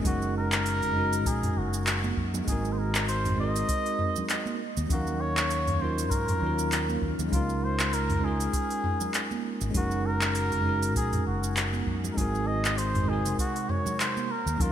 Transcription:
0.01 fretless electric bass F#1, tine electric piano G#3 C#4 D#4, kick, open hi-hat, low conga, shaker
0.06 muted trumpet F#4, tine electric piano F#4 A#4
0.22 shaker
0.38 muted trumpet A#4
0.52 clap, open hi-hat, shaker
0.66 open hi-hat, shaker
0.82 mid tom, open hi-hat, shaker
0.93 tine electric piano G#3 C#4 D#4
0.98 tine electric piano F#4 A#4
1.13 open hi-hat, shaker
1.26 fretless electric bass A#1, muted trumpet G#4, kick, open hi-hat, shaker
1.43 mid tom, open hi-hat, shaker
1.57 fretless electric bass F#1, muted trumpet F#4
1.73 shaker
1.87 clap, open hi-hat, shaker
2.04 high conga, shaker
2.17 fretless electric bass F#2, kick
2.34 high conga, low conga, shaker
2.45 fretless electric bass G#1, tine electric piano G#3 C4 D#4, muted trumpet G#4, kick, open hi-hat, low conga, shaker
2.50 tine electric piano F#4 A#4
2.65 shaker
2.72 muted trumpet C5
2.79 muted trumpet A#4
2.95 clap, open hi-hat, shaker
3.08 muted trumpet C5, open hi-hat, shaker
3.25 mid tom, open hi-hat, shaker
3.36 tine electric piano G#3 C4 D#4
3.40 tine electric piano F#4 A#4, muted trumpet D#5
3.56 open hi-hat, shaker
3.69 kick, open hi-hat, shaker
3.86 open hi-hat, shaker
3.99 mid tom
4.16 low conga, shaker
4.30 clap, open hi-hat, shaker
4.46 high conga, shaker
4.77 fretless electric bass D#2, high conga, shaker
4.88 fretless electric bass D#2, tine electric piano F#3 C#4 D#4, kick, open hi-hat, low conga, shaker
4.92 muted trumpet F#4, tine electric piano A#4 F5
5.07 shaker
5.21 muted trumpet C#5
5.37 clap, open hi-hat, shaker
5.50 open hi-hat, shaker
5.67 mid tom, open hi-hat, shaker
5.80 tine electric piano F#3 C#4 D#4 F4 A#4, muted trumpet C5
5.98 open hi-hat, shaker
6.10 fretless electric bass G#2, muted trumpet A#4, kick, open hi-hat, shaker
6.28 mid tom, open hi-hat, shaker
6.39 fretless electric bass D#2, tine electric piano F#3 C#4 D#4
6.44 tine electric piano F4 A#4
6.59 shaker
6.72 clap, open hi-hat, shaker
6.89 high conga, shaker
7.02 fretless electric bass D#2, kick
7.19 fretless electric bass D#2, high conga, low conga, shaker
7.29 fretless electric bass C#2, tine electric piano G#3 C#4 D#4, kick
7.33 muted trumpet F4, tine electric piano F4 A#4, open hi-hat, low conga, shaker
7.49 shaker
7.64 muted trumpet C5
7.80 clap, open hi-hat, shaker
7.93 muted trumpet A#4, open hi-hat, shaker
8.10 mid tom, open hi-hat, shaker
8.20 tine electric piano G#3 C#4 D#4
8.24 tine electric piano F4 A#4, muted trumpet G#4
8.40 open hi-hat, shaker
8.53 kick, open hi-hat, shaker
8.70 open hi-hat, shaker
8.84 mid tom
9.01 low conga, shaker
9.14 clap, open hi-hat, shaker
9.31 high conga, shaker
9.61 fretless electric bass G#1, high conga, shaker
9.71 tine electric piano G#3 C#4 D#4, kick, open hi-hat, shaker
9.75 fretless electric bass F#1, tine electric piano F#4 A#4, muted trumpet F#4, low conga
9.91 shaker
10.06 muted trumpet A#4
10.21 clap, open hi-hat, shaker
10.35 open hi-hat, shaker
10.52 mid tom, open hi-hat, shaker
10.61 tine electric piano G#3 C#4 D#4
10.67 tine electric piano F#4 A#4
10.82 open hi-hat, shaker
10.96 fretless electric bass A#1, muted trumpet G#4, kick, open hi-hat, shaker
11.13 mid tom, open hi-hat, shaker
11.27 fretless electric bass F#1, muted trumpet F#4
11.43 shaker
11.57 clap, open hi-hat, shaker
11.73 high conga, shaker
11.87 fretless electric bass F#2, kick
12.04 high conga, low conga, shaker
12.11 tine electric piano G#3, muted trumpet A#4
12.15 fretless electric bass G#1, tine electric piano C4 D#4, muted trumpet G#4, kick, open hi-hat, low conga, shaker
12.19 tine electric piano F#4 A#4
12.35 shaker
12.47 muted trumpet D#5
12.65 clap, open hi-hat, shaker
12.78 muted trumpet C5, open hi-hat, shaker
12.95 mid tom, open hi-hat, shaker
13.05 tine electric piano C3 G#3 D#4, muted trumpet G#4
13.11 tine electric piano F#4 A#4
13.25 open hi-hat, shaker
13.38 muted trumpet F#4, kick, open hi-hat, shaker
13.56 open hi-hat, shaker
13.69 muted trumpet C#5, mid tom
13.86 low conga, shaker
14.00 muted trumpet C5, clap, open hi-hat, shaker
14.17 high conga, shaker
14.31 muted trumpet A#4
14.46 fretless electric bass D#2, high conga, shaker
14.56 fretless electric bass D#2, tine electric piano F#3 C#4 D#4, kick, low conga
14.61 muted trumpet F4, tine electric piano F4 A#4, open hi-hat, shaker

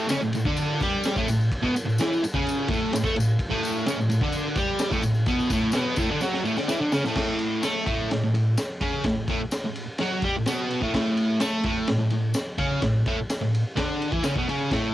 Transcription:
0.08 distorted electric guitar C#3 C#4, snare, ride, tambourine
0.21 distorted electric guitar A2, tambourine
0.33 distorted electric guitar A2, ride, tambourine
0.45 distorted electric guitar D3 D4, kick
0.57 ride, tambourine
0.80 distorted electric guitar G3 G4, kick, ride, tambourine
1.04 snare, ride, tambourine
1.16 distorted electric guitar A2 A3, kick, tambourine
1.28 distorted electric guitar A2, ride, tambourine
1.41 tambourine
1.52 kick, ride
1.62 distorted electric guitar B2 B3, kick
1.75 muted distorted electric guitar stroke, ride, tambourine
1.86 distorted electric guitar A2, tambourine
1.98 distorted electric guitar E3 E4, snare, ride, tambourine
2.13 tambourine
2.24 muted distorted electric guitar stroke, ride, tambourine
2.34 distorted electric guitar C#3 C#4, kick
2.47 ride, tambourine
2.68 distorted electric guitar A2 A3, kick, ride
2.74 tambourine
2.93 distorted electric guitar A2, snare, ride, tambourine
3.04 distorted electric guitar A3 A4, kick, tambourine
3.16 distorted electric guitar A2, ride
3.20 tambourine
3.31 tambourine
3.39 kick, ride
3.50 distorted electric guitar A2 A3, kick
3.63 ride, tambourine
3.77 tambourine
3.86 distorted electric guitar C#3 C#4, snare, ride, tambourine
3.97 distorted electric guitar A2
4.01 tambourine
4.09 distorted electric guitar A2, ride, tambourine
4.21 distorted electric guitar D3 D4, kick
4.32 ride, tambourine
4.55 distorted electric guitar G3 G4, kick, ride, tambourine
4.79 snare, ride, tambourine
4.90 distorted electric guitar A2 A3, kick, tambourine
5.02 distorted electric guitar A2, ride, tambourine
5.14 tambourine
5.26 distorted electric guitar B2 B3, kick, ride, tambourine
5.40 tambourine
5.50 distorted electric guitar A2 A3, kick, ride, tambourine
5.72 distorted electric guitar B2 B3, snare, ride, tambourine
5.96 distorted electric guitar A2 A3, kick, ride, tambourine
6.11 distorted electric guitar D3 D4
6.21 distorted electric guitar F#3 F#4, snare, tambourine
6.34 snare
6.44 distorted electric guitar A2 A3, tambourine
6.56 distorted electric guitar D3 D4, snare, tambourine
6.68 distorted electric guitar E3 E4, snare, tambourine
6.80 distorted electric guitar D3 D4
6.92 distorted electric guitar C#3 C#4, snare, tambourine
7.04 distorted electric guitar A2 A3, snare, tambourine
7.15 distorted electric guitar A2 A3, kick, snare, crash
7.39 ride
7.62 distorted electric guitar A3 A4, snare, ride, tambourine
7.85 distorted electric guitar A2 A3, kick, ride
8.11 distorted electric guitar A2, snare, ride
8.23 distorted electric guitar A2
8.34 distorted electric guitar A2, ride
8.57 snare, ride, tambourine
8.81 distorted electric guitar C#3 C#4, kick, ride
9.04 distorted electric guitar A2, kick, snare, ride
9.28 distorted electric guitar A2 A3, kick, ride
9.51 snare, ride, tambourine
9.65 distorted electric guitar A2
9.76 ride
9.98 distorted electric guitar F#3 F#4, snare, ride
10.22 distorted electric guitar G3 G4, kick, ride
10.37 distorted electric guitar A2
10.46 distorted electric guitar B2 B3, snare, ride, tambourine
10.70 ride
10.82 distorted electric guitar A2 A3, kick
10.94 distorted electric guitar A2 A3, kick, snare, ride
11.17 ride
11.40 distorted electric guitar A3 A4, snare, ride, tambourine
11.63 distorted electric guitar A2 A3, kick, ride
11.87 distorted electric guitar A2, snare, ride
11.98 distorted electric guitar A2
12.10 distorted electric guitar A2, ride
12.34 snare, ride, tambourine
12.58 distorted electric guitar C#3 C#4, kick, ride
12.82 distorted electric guitar A2, kick, snare, ride
13.06 distorted electric guitar A2 A3, kick, ride
13.29 snare, ride, tambourine
13.41 distorted electric guitar A2
13.55 ride
13.76 distorted electric guitar D3 D4, kick, snare, ride
14.02 ride
14.11 distorted electric guitar E3 E4, kick
14.23 distorted electric guitar C#3 C#4, snare, ride, tambourine
14.36 distorted electric guitar B2 B3, kick
14.48 distorted electric guitar C#3 C#4, ride
14.71 distorted electric guitar A2 A3, kick, snare, ride

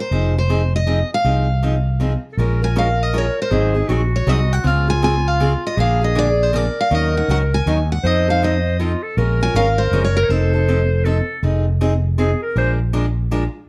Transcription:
0.00 steel-string acoustic guitar C5
0.11 fretless electric bass F1, steel-string acoustic guitar F3 C4 D#4 G#4
0.38 steel-string acoustic guitar C5
0.49 steel-string acoustic guitar F3 C4 D#4 G#4
0.76 steel-string acoustic guitar D#5
0.87 steel-string acoustic guitar F3 C4 D#4 G#4
1.14 steel-string acoustic guitar F5
1.25 fretless electric bass C2, steel-string acoustic guitar F3 C4 D#4 G#4
1.63 steel-string acoustic guitar F3 C4 D#4 G#4
2.00 steel-string acoustic guitar F3 C4 D#4 G#4
2.33 clarinet A4
2.37 fretless electric bass A#1, steel-string acoustic guitar F3 G#3 C#4 F4 A#4, clarinet A#4
2.62 steel-string acoustic guitar C#4 F4 A#4 G#5
2.76 steel-string acoustic guitar F3 G#3 C#4 F4 A#4 F5
3.03 steel-string acoustic guitar D#5
3.13 steel-string acoustic guitar F3 G#3 C#4 F4 A#4
3.18 steel-string acoustic guitar C#5
3.42 steel-string acoustic guitar C5
3.51 fretless electric bass G#1, steel-string acoustic guitar D#3 F#3 C4 D#4 G#4, clarinet G#4
3.74 steel-string acoustic guitar C4 D#4 G#4
3.88 fretless electric bass A#1, steel-string acoustic guitar D#3 F#3 C4 D#4 G#4, clarinet F#4
4.16 steel-string acoustic guitar C#5
4.27 fretless electric bass C2, steel-string acoustic guitar D#3 F#3 C4 D#4 G#4 D#5
4.53 steel-string acoustic guitar F#5
4.64 fretless electric bass C#2, steel-string acoustic guitar C#3 G#3 C4 F4 G#4 F5, clarinet F4
4.87 steel-string acoustic guitar C4 F4 G#4 G#5
5.02 steel-string acoustic guitar C#3 G#3 C4 F4 G#4 G#5
5.28 steel-string acoustic guitar F5
5.40 steel-string acoustic guitar C#3 G#3 C4 F4 G#4
5.67 steel-string acoustic guitar D#5
5.77 fretless electric bass A#1, steel-string acoustic guitar D3 F3 A#3 D4 G#4 F5, clarinet G#4
6.01 steel-string acoustic guitar A#3 D4 G#4 D#5
6.15 steel-string acoustic guitar D3 F3 A#3 D4 G#4 D5
6.43 steel-string acoustic guitar C5
6.53 steel-string acoustic guitar D3 F3 A#3 D4 G#4 D5, clarinet A#4
6.81 steel-string acoustic guitar F5
6.90 fretless electric bass D#2, steel-string acoustic guitar D#3 F#3 C#4 D#4 A#4, clarinet A#4
6.95 steel-string acoustic guitar D#5
7.14 steel-string acoustic guitar C#4 D#4 A#4 F#5
7.28 fretless electric bass C#2, steel-string acoustic guitar D#3 F#3 C#4 D#4 A#4 F#5
7.54 steel-string acoustic guitar G#5
7.66 fretless electric bass D#2, steel-string acoustic guitar D#3 F#3 C#4 D#4 A#4
7.92 steel-string acoustic guitar F#5
8.04 fretless electric bass F2, steel-string acoustic guitar F3 C4 D#4 A4 D#5, clarinet C5
8.28 steel-string acoustic guitar C4 D#4 A4 F5
8.43 steel-string acoustic guitar F3 C4 D#4 A4 D#5
8.79 steel-string acoustic guitar F3 C4 D#4 A4, clarinet F4
9.03 clarinet A4
9.17 fretless electric bass A#1, steel-string acoustic guitar F3 G#3 C#4 F4 A#4, clarinet A#4
9.41 steel-string acoustic guitar C#4 F4 A#4 G#5
9.54 fretless electric bass G#1, steel-string acoustic guitar F3 G#3 C#4 F4 A#4 F5
9.78 steel-string acoustic guitar C5
9.91 fretless electric bass F#1, steel-string acoustic guitar F3 G#3 C#4 F4 A#4
10.04 steel-string acoustic guitar C#5
10.17 steel-string acoustic guitar A#4
10.24 clarinet C#5
10.29 fretless electric bass F1, steel-string acoustic guitar F3 C4 D#4 A4, clarinet C5
10.54 steel-string acoustic guitar C4 D#4 A4
10.68 steel-string acoustic guitar F3 C4 D#4 A4
11.04 steel-string acoustic guitar F3 C4 D#4 A4, clarinet A4
11.43 fretless electric bass F1, steel-string acoustic guitar F3 C4 D#4 G#4
11.81 steel-string acoustic guitar F3 C4 D#4 G#4
12.18 steel-string acoustic guitar F3 C4 D#4 G#4, clarinet G#4
12.43 clarinet A#4
12.56 fretless electric bass A#1, steel-string acoustic guitar F3 G#3 D4 F4 A#4, clarinet C5
12.93 steel-string acoustic guitar F3 G#3 D4 F4 A#4
13.31 steel-string acoustic guitar F3 G#3 D4 F4 A#4

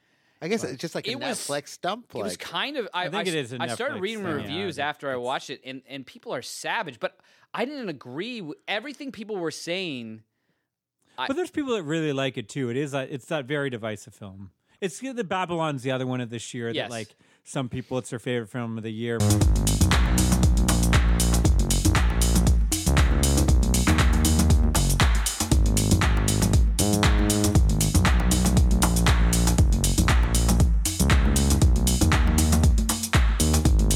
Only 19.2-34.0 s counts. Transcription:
Already playing: analog synth bass G#2
19.30 closed hi-hat, djembe tone, shaker
19.41 analog synth bass G#1, kick, closed hi-hat, muted conga, djembe bass, shaker
19.55 closed hi-hat, high conga
19.67 open hi-hat, shaker
19.81 analog synth bass B1, closed hi-hat, muted conga, djembe tone, low conga, djembe bass, shaker
19.92 kick, clap, closed hi-hat, shaker
20.06 djembe slap, low conga
20.17 open hi-hat, muted conga, djembe tone, shaker
20.32 closed hi-hat, djembe slap, high conga, low conga, shaker
20.43 kick, closed hi-hat, djembe tone, shaker
20.57 closed hi-hat, muted conga, high conga
20.69 analog synth bass A#1, open hi-hat, djembe slap, high conga, shaker
20.83 closed hi-hat, shaker
20.94 kick, clap, closed hi-hat, shaker
21.08 muted conga
21.20 open hi-hat, shaker
21.33 closed hi-hat, djembe slap, shaker
21.44 analog synth bass F#1, kick, closed hi-hat, muted conga, djembe bass, shaker
21.59 closed hi-hat, high conga
21.71 open hi-hat, shaker
21.84 analog synth bass A#1, closed hi-hat, muted conga, high conga, low conga, djembe bass, shaker
21.96 kick, clap, closed hi-hat, shaker
22.10 djembe slap
22.21 open hi-hat, muted conga, shaker
22.35 closed hi-hat, djembe slap, high conga, low conga, shaker
22.47 kick, closed hi-hat, shaker
22.61 muted conga
22.71 open hi-hat, djembe tone, shaker
22.86 analog synth bass C#2, closed hi-hat, low conga, shaker
22.98 kick, clap, closed hi-hat, shaker
23.11 muted conga, djembe tone, high conga
23.23 open hi-hat, shaker
23.37 closed hi-hat, djembe tone, shaker
23.48 analog synth bass B1, kick, closed hi-hat, muted conga, djembe bass, shaker
23.62 closed hi-hat, high conga
23.74 open hi-hat, shaker
23.87 analog synth bass D#2, clap, closed hi-hat, muted conga, djembe tone, high conga, low conga, djembe bass, shaker
23.99 kick, clap, closed hi-hat, shaker
24.13 closed hi-hat, djembe slap, low conga
24.25 open hi-hat, muted conga, djembe tone, shaker
24.38 closed hi-hat, djembe slap, high conga, low conga, shaker
24.50 analog synth bass D#2, kick, closed hi-hat, djembe tone, shaker
24.63 muted conga, high conga
24.75 analog synth bass F#1, open hi-hat, djembe slap, high conga, shaker
24.90 closed hi-hat, shaker
25.01 kick, clap, closed hi-hat, shaker
25.15 closed hi-hat, muted conga
25.26 open hi-hat, shaker
25.40 closed hi-hat, djembe slap, high conga, shaker
25.51 analog synth bass G#1, kick, closed hi-hat, muted conga, djembe bass, shaker
25.66 closed hi-hat, high conga
25.77 open hi-hat, shaker
25.91 closed hi-hat, muted conga, high conga, low conga, djembe bass, shaker
26.03 kick, clap, closed hi-hat, shaker
26.17 djembe slap
26.28 open hi-hat, muted conga, shaker
26.42 closed hi-hat, djembe slap, high conga, low conga, shaker
26.53 kick, closed hi-hat, shaker
26.67 muted conga
26.79 analog synth bass G#2, open hi-hat, djembe tone, shaker
26.93 closed hi-hat, low conga, shaker
27.04 kick, clap, closed hi-hat, shaker
27.18 muted conga, high conga, djembe tone
27.30 open hi-hat, shaker
27.44 closed hi-hat, djembe tone, shaker
27.55 analog synth bass G#1, kick, closed hi-hat, muted conga, djembe bass, shaker
27.69 closed hi-hat, high conga
27.81 open hi-hat, shaker
27.94 analog synth bass B1, closed hi-hat, muted conga, djembe tone, low conga, djembe bass, shaker
28.06 kick, clap, closed hi-hat, shaker
28.20 djembe slap, low conga
28.31 open hi-hat, muted conga, djembe tone, shaker
28.45 closed hi-hat, djembe slap, high conga, low conga, shaker
28.57 kick, closed hi-hat, djembe tone, shaker
28.71 closed hi-hat, muted conga, high conga
28.82 analog synth bass A#1, open hi-hat, djembe slap, high conga, shaker
28.96 closed hi-hat, shaker
29.08 kick, clap, closed hi-hat, shaker
29.21 muted conga
29.33 open hi-hat, shaker
29.47 closed hi-hat, djembe slap, shaker
29.58 analog synth bass F#1, kick, closed hi-hat, muted conga, djembe bass, shaker
29.72 closed hi-hat, high conga
29.84 open hi-hat, shaker
29.98 analog synth bass A#1, closed hi-hat, muted conga, high conga, djembe bass, low conga, shaker
30.09 kick, clap, closed hi-hat, shaker
30.23 djembe slap
30.35 open hi-hat, muted conga, shaker
30.49 closed hi-hat, djembe slap, high conga, low conga, shaker
30.60 kick, closed hi-hat, shaker
30.74 muted conga
30.85 open hi-hat, djembe tone, shaker
30.99 analog synth bass C#2, closed hi-hat, low conga, shaker
31.11 kick, clap, closed hi-hat, shaker
31.25 muted conga, djembe tone, high conga
31.36 open hi-hat, shaker
31.50 closed hi-hat, djembe tone, shaker
31.61 analog synth bass B1, kick, closed hi-hat, muted conga, djembe bass, shaker
31.76 closed hi-hat, high conga
31.87 open hi-hat, shaker
32.01 analog synth bass D#2, closed hi-hat, muted conga, djembe tone, djembe bass, low conga, shaker
32.13 kick, clap, closed hi-hat, shaker
32.26 djembe slap, low conga
32.38 open hi-hat, muted conga, djembe tone, shaker
32.52 closed hi-hat, djembe slap, high conga, low conga, shaker
32.63 kick, closed hi-hat, djembe tone, shaker
32.78 closed hi-hat, muted conga, high conga
32.89 open hi-hat, djembe slap, high conga, shaker
33.03 closed hi-hat, shaker
33.14 kick, clap, closed hi-hat, shaker
33.29 muted conga
33.40 analog synth bass D#2, open hi-hat, shaker
33.54 closed hi-hat, djembe slap, shaker
33.65 analog synth bass G#1, kick, closed hi-hat, muted conga, djembe bass, shaker
33.79 closed hi-hat, high conga
33.91 open hi-hat, shaker

